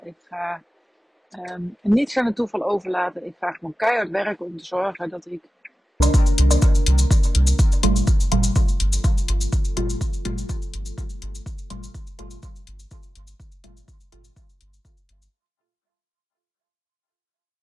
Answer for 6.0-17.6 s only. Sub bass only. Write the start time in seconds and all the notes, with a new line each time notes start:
6.38 C2
6.86 C2
7.35 C2
7.83 G1
8.32 G1
8.80 G1
9.28 G1
9.77 G1
10.25 G1
10.73 G1
11.22 G1
11.70 G1
12.19 G1
12.67 G1
13.15 G1
13.64 G1
14.12 G1
14.61 G1
15.09 G1